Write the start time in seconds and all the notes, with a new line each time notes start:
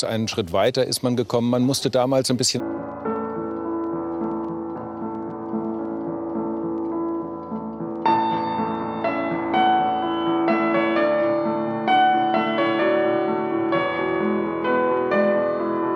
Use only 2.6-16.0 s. Already playing: A1 E2 A3 C#4 B4
2.77 E2
3.05 A3 A4
3.36 E2
3.65 E4
3.92 E2
4.21 A3
4.49 E2
4.75 A1
5.01 A3
5.27 E2
5.53 A3
5.79 C#4
6.07 E2
6.35 A3
6.63 E2
6.92 E4
7.22 E2
7.51 A3
7.80 E2
8.06 A1 A5
8.31 E2
8.58 A3
8.82 E2
9.04 C#4 E5
9.31 E2
9.54 A3 F#5
9.79 E2
10.02 E4
10.26 E2
10.48 A3 E5
10.74 E2 C#5
10.96 D2 D5
11.21 A2
11.45 A3
11.67 A2
11.88 D4 F#5
12.13 A2
12.34 A3 E5
12.58 A2 C#5
12.79 F#4 D5
13.04 A2
13.28 A3
13.52 A2
13.72 E2 C#5
13.98 B2
14.20 G#3
14.43 B2
14.64 B3 B4
14.90 B2
15.11 G#3 D5
15.36 B2
15.60 E4
15.83 B2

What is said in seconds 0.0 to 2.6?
einen Schritt weiter ist man gekommen. Man musste damals ein bisschen